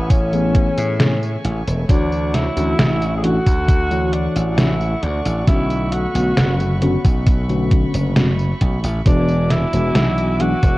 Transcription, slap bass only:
0.00 0.68 A1 medium
0.78 1.35 A2 medium
1.45 1.61 A1 medium
1.67 1.84 E1 medium
1.89 2.47 D2 medium
2.57 2.73 D2 medium
2.79 3.37 A1 medium
3.46 4.26 D2 medium
4.36 4.94 A1 medium
5.03 5.20 D2 medium
5.25 5.42 A1 loud
5.47 6.06 B1 loud
6.15 6.31 B1 medium
6.37 6.95 F#1 medium
7.04 7.85 B1 medium
7.94 8.52 F#1 medium
8.61 8.78 B1 loud
8.84 9.00 A1 medium
9.06 9.64 E1 medium
9.73 9.90 E1 medium
9.95 10.53 B1 medium
10.63 10.78 E1 medium

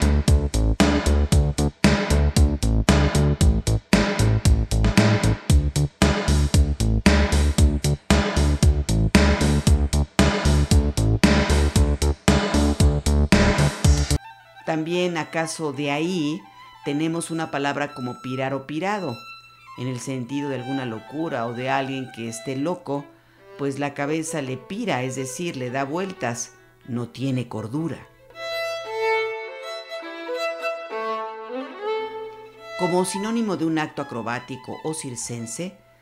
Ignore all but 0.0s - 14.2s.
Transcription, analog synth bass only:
0.02 0.20 D2 medium
0.28 0.46 D2 medium
0.54 0.72 A1 medium
0.80 0.98 D2 medium
1.06 1.24 D2 medium
1.32 1.51 D2 medium
1.58 1.68 D2 loud
1.84 1.94 D2 medium
2.10 2.29 D2 medium
2.37 2.55 D2 medium
2.63 2.81 A1 medium
2.89 3.07 D2 medium
3.15 3.33 D2 medium
3.41 3.59 A1 loud
3.67 3.76 A1 medium
3.93 4.02 A1 medium
4.19 4.38 A1 medium
4.45 4.64 A1 medium
4.72 4.90 A1 medium
4.98 5.16 A2 loud
5.24 5.33 A1 medium
5.50 5.68 D2 loud
5.76 5.85 D2 medium
6.02 6.11 D2 medium
6.28 6.46 D2 medium
6.54 6.72 D2 medium
6.80 6.98 A1 medium
7.06 7.24 D2 medium
7.32 7.51 D2 medium
7.58 7.77 D2 loud
7.84 7.94 D2 medium
8.11 8.20 D2 medium
8.37 8.55 D2 medium
8.63 8.81 D2 medium
8.89 9.07 A1 medium
9.15 9.33 D2 medium
9.41 9.59 D2 medium
9.67 9.85 D2 medium
9.93 10.02 D2 medium
10.19 10.28 D2 medium
10.45 10.64 D2 medium
10.71 10.90 D2 medium
10.97 11.16 A1 medium
11.24 11.42 D2 medium
11.50 11.68 D2 medium
11.76 11.94 D2 loud
12.02 12.11 D2 medium
12.28 12.37 D2 medium
12.54 12.72 D2 medium
12.80 12.98 D2 medium
13.06 13.24 D2 medium
13.32 13.50 D1 medium
13.58 13.67 D2 medium
13.85 14.03 D2 loud
14.11 14.16 D2 loud

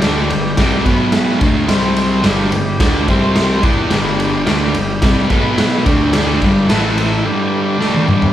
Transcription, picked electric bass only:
0.02 0.28 D2 medium
0.30 0.56 G1 medium
0.58 0.84 C2 loud
0.85 1.37 B1 medium
1.41 1.67 D2 medium
1.69 2.21 C2 medium
2.24 2.50 G1 medium
2.52 2.78 G1 medium
2.80 3.06 D2 loud
3.08 3.60 C2 medium
3.63 3.89 E2 medium
3.92 4.43 G1 medium
4.47 4.73 D2 medium
4.74 5.00 G1 medium
5.02 5.28 C2 loud
5.30 5.82 B1 medium
5.86 6.12 D2 medium
6.13 6.39 D2 medium
6.41 6.67 G1 medium
6.68 7.20 A1 loud

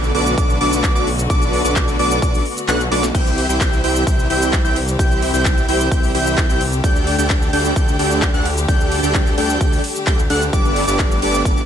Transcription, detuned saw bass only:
0.00 0.12 B1 loud
0.15 0.35 B1 loud
0.38 0.58 B1 loud
0.61 0.93 B1 medium
0.95 1.28 B1 loud
1.30 1.62 B1 loud
1.65 1.97 B1 loud
1.99 2.20 B1 loud
2.22 2.40 B1 loud
2.68 2.89 B1 medium
2.92 3.12 B1 loud
3.15 3.47 C2 loud
3.49 3.81 C2 loud
3.84 4.05 C2 loud
4.07 4.28 C2 loud
4.30 4.62 C2 medium
4.65 4.97 C2 loud
4.99 5.32 C2 loud
5.34 5.66 C2 loud
5.68 5.89 C2 loud
5.91 6.12 C2 loud
6.15 6.47 C2 loud
6.49 6.82 C2 loud
6.84 7.16 D2 loud
7.18 7.51 D2 loud
7.53 7.74 D2 loud
7.76 7.97 D2 loud
7.99 8.32 D2 loud
8.34 8.66 D2 loud
8.68 9.01 D2 loud
9.03 9.35 D2 loud
9.38 9.58 D2 loud
9.61 9.79 D2 loud
10.07 10.28 D2 loud
10.30 10.51 D2 loud
10.53 10.85 G1 loud
10.88 11.20 G1 loud
11.22 11.43 G1 loud
11.45 11.66 G1 loud

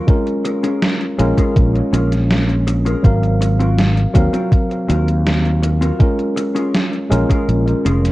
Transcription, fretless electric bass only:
1.20 1.31 A#1 medium
1.56 1.80 A#1 medium
1.93 2.94 A#1 loud
3.04 4.05 G#1 loud
4.15 4.27 D#2 loud
4.90 5.90 D#2 loud
7.11 7.24 A#1 medium
7.49 7.73 A#1 medium
7.85 8.11 F1 medium

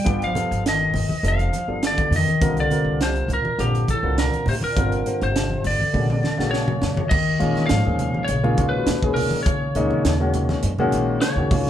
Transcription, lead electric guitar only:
0.00 0.23 G5 medium
0.24 0.63 F5 loud
0.69 1.27 D#5 medium
1.28 1.86 F5 medium
1.87 2.15 D5 medium
2.16 2.56 D#5 medium
2.60 2.99 D5 medium
3.03 3.32 C5 medium
3.33 3.62 A#4 medium
3.60 3.90 G4 medium
3.90 4.19 A4 medium
4.19 4.48 A#4 medium
4.49 4.54 C5 medium
4.64 5.23 A#4 medium
5.23 5.67 C5 medium
5.67 6.79 D5 medium
6.51 7.12 C#5 medium
7.09 7.66 D#5 medium
7.66 8.23 F5 medium
8.24 8.68 C#5 medium
8.69 9.13 B4 medium
9.14 9.42 A#4 medium
9.43 10.58 C#5 medium
11.22 11.70 C#5 medium

